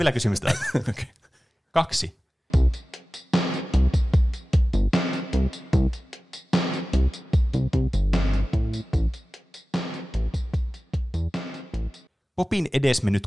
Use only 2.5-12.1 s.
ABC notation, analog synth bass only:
X:1
M:4/4
L:1/16
Q:1/4=75
K:C
V:1 name="Analog synth bass" clef=bass
C,, z4 z C,, z4 G,,, z2 C,, z | C,, z4 z C,, z2 C,, C,, G,,,2 z A,, z | A,,, z4 z A,,, z4 E,, z2 A,,, z |]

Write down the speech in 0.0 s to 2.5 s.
vielä kysymystä. okay. Kaksi.